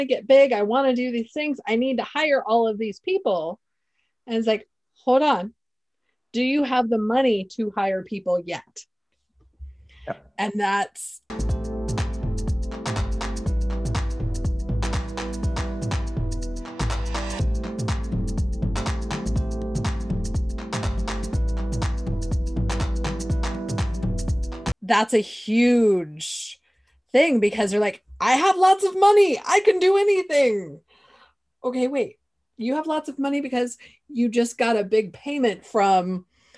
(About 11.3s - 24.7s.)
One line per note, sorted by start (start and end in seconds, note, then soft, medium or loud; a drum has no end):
11.30 13.42 G3 medium
11.30 11.47 A3 medium
11.30 13.42 C4 medium
11.30 13.42 E4 medium
11.30 11.47 G4 medium
11.30 13.42 A4 medium
11.30 11.47 C5 medium
11.39 11.92 A1 medium
11.39 shaker medium
11.49 12.83 A3 medium
11.49 12.83 G4 medium
11.49 12.83 C5 loud
11.49 kick loud
11.49 shaker medium
11.64 shaker soft
11.88 mid tom medium
11.88 shaker medium
11.98 kick loud
11.98 clap loud
11.98 shaker medium
12.13 shaker soft
12.23 12.66 E1 medium
12.23 mid tom loud
12.38 shaker medium
12.47 kick loud
12.47 shaker medium
12.63 shaker soft
12.72 clap soft
12.86 13.43 A3 medium
12.86 13.43 G4 medium
12.86 13.43 C5 medium
12.86 clap medium
12.86 mid tom medium
12.86 shaker medium
12.97 13.40 G1 medium
12.97 kick loud
12.97 clap loud
12.97 shaker medium
13.12 shaker soft
13.22 clap medium
13.37 shaker medium
13.45 14.14 A1 medium
13.45 21.29 G3 medium
13.45 14.80 G3 medium
13.45 17.35 B3 medium
13.45 21.29 E4 medium
13.45 14.80 E4 medium
13.45 17.35 B4 medium
13.45 14.80 B4 loud
13.45 kick loud
13.45 shaker medium
13.61 shaker soft
13.71 clap soft
13.85 mid tom loud
13.85 shaker medium
13.95 kick loud
13.95 clap loud
13.95 shaker medium
14.10 shaker soft
14.20 14.63 E1 medium
14.20 mid tom loud
14.35 shaker medium
14.45 kick loud
14.45 shaker medium
14.59 shaker soft
14.69 15.61 A1 medium
14.69 mid tom medium
14.84 15.40 G3 medium
14.84 15.40 E4 medium
14.84 15.40 B4 medium
14.84 clap medium
14.84 shaker medium
14.94 kick loud
14.94 clap loud
14.94 shaker medium
15.09 shaker soft
15.18 clap medium
15.33 shaker medium
15.43 16.77 G3 medium
15.43 16.77 E4 medium
15.43 16.77 B4 loud
15.43 kick loud
15.43 shaker medium
15.57 kick medium
15.57 clap medium
15.57 shaker soft
15.82 mid tom loud
15.82 shaker medium
15.92 kick loud
15.92 clap loud
15.92 shaker medium
16.07 shaker soft
16.17 16.60 E1 medium
16.17 mid tom loud
16.32 shaker medium
16.41 reverse cymbal medium
16.41 shaker medium
16.56 shaker soft
16.66 clap soft
16.80 17.33 A1 medium
16.80 clap medium
16.80 mid tom medium
16.80 shaker medium
16.91 clap loud
16.91 shaker medium
17.06 shaker soft
17.15 17.37 G3 medium
17.15 17.37 E4 medium
17.15 17.37 D5 medium
17.15 clap loud
17.30 shaker medium
17.39 17.56 A1 loud
17.39 18.73 A3 medium
17.39 21.29 C4 medium
17.39 18.73 G4 medium
17.39 21.29 A4 medium
17.39 18.73 C5 loud
17.39 kick loud
17.39 low conga loud
17.39 shaker medium
17.55 shaker soft
17.64 clap soft
17.64 muted conga medium
17.79 mid tom loud
17.79 shaker medium
17.88 kick loud
17.88 clap loud
17.88 muted conga soft
17.88 shaker medium
18.04 shaker soft
18.12 18.56 E1 medium
18.12 mid tom medium
18.12 muted conga medium
18.12 high conga medium
18.28 shaker medium
18.38 kick loud
18.38 muted conga soft
18.38 high conga medium
18.38 shaker medium
18.53 shaker soft
18.62 18.80 G1 loud
18.62 mid tom medium
18.62 high conga loud
18.76 19.33 A3 medium
18.76 19.33 G4 medium
18.76 19.33 C5 medium
18.76 clap loud
18.76 muted conga medium
18.76 shaker medium
18.87 kick loud
18.87 clap loud
18.87 shaker medium
19.02 muted conga soft
19.02 shaker soft
19.11 clap loud
19.11 high conga medium
19.11 low conga medium
19.26 19.79 A1 medium
19.26 muted conga soft
19.26 shaker medium
19.36 20.70 A3 medium
19.36 20.70 G4 medium
19.36 20.70 C5 loud
19.36 kick loud
19.36 low conga medium
19.36 shaker medium
19.51 shaker soft
19.62 muted conga medium
19.75 mid tom medium
19.75 low conga medium
19.75 shaker medium
19.85 kick loud
19.85 clap loud
19.85 shaker medium
20.00 high conga medium
20.00 shaker soft
20.10 20.53 E1 medium
20.10 mid tom medium
20.10 muted conga medium
20.10 high conga medium
20.25 shaker medium
20.34 kick loud
20.34 muted conga soft
20.34 shaker medium
20.50 shaker soft
20.59 clap soft
20.73 21.30 A3 medium
20.73 21.30 G4 medium
20.73 21.30 C5 medium
20.73 clap loud
20.73 mid tom medium
20.73 muted conga soft
20.73 high conga medium
20.73 shaker medium
20.84 21.27 G1 medium
20.84 kick loud
20.84 clap loud
20.84 shaker medium
20.98 muted conga soft
20.98 high conga loud
20.98 shaker soft
21.09 clap loud
21.23 muted conga medium
21.23 shaker medium
21.33 22.01 A1 loud
21.33 24.72 G3 medium
21.33 22.67 G3 medium
21.33 24.72 B3 medium
21.33 24.72 E4 medium
21.33 22.67 E4 medium
21.33 24.72 B4 medium
21.33 22.67 B4 loud
21.33 kick loud
21.33 low conga loud
21.33 shaker medium
21.48 shaker soft
21.58 clap soft
21.58 muted conga soft
21.72 mid tom medium
21.72 shaker medium
21.82 kick loud
21.82 clap loud
21.82 muted conga soft
21.82 shaker medium
21.97 shaker soft
22.07 22.50 E1 medium
22.07 mid tom medium
22.07 muted conga soft
22.07 high conga loud
22.22 shaker medium
22.31 kick loud
22.31 muted conga soft
22.31 high conga medium
22.31 shaker medium
22.47 shaker soft
22.56 23.48 A1 medium
22.56 mid tom medium
22.56 high conga loud
22.70 23.27 G3 medium
22.70 23.27 E4 medium
22.70 23.27 B4 medium
22.70 clap loud
22.70 muted conga soft
22.70 shaker medium
22.81 kick loud
22.81 clap loud
22.81 shaker medium
22.95 muted conga soft
22.95 shaker soft
23.05 clap medium
23.05 high conga medium
23.05 low conga medium
23.20 muted conga medium
23.20 shaker medium
23.30 24.63 G3 medium
23.30 24.63 E4 medium
23.30 24.63 B4 loud
23.30 kick loud
23.30 low conga medium
23.30 shaker medium
23.44 clap medium
23.44 shaker soft
23.55 muted conga medium
23.69 mid tom medium
23.69 low conga medium
23.69 shaker medium
23.79 kick loud
23.79 clap loud
23.79 muted conga soft
23.79 shaker medium
23.93 high conga medium
23.93 shaker soft
24.02 24.47 E1 medium
24.02 mid tom medium
24.02 muted conga medium
24.02 high conga loud
24.19 shaker medium
24.28 kick loud
24.28 muted conga soft
24.28 shaker medium
24.43 shaker soft
24.53 clap soft
24.66 24.72 A1 medium
24.66 24.72 G3 medium
24.66 24.72 E4 medium
24.66 24.72 B4 medium
24.66 clap medium
24.66 mid tom medium
24.66 muted conga soft
24.66 high conga medium
24.66 shaker medium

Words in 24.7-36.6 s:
that's a huge thing because they're like, I have lots of money, I can do anything. Okay, wait, you have lots of money because you just got a big payment from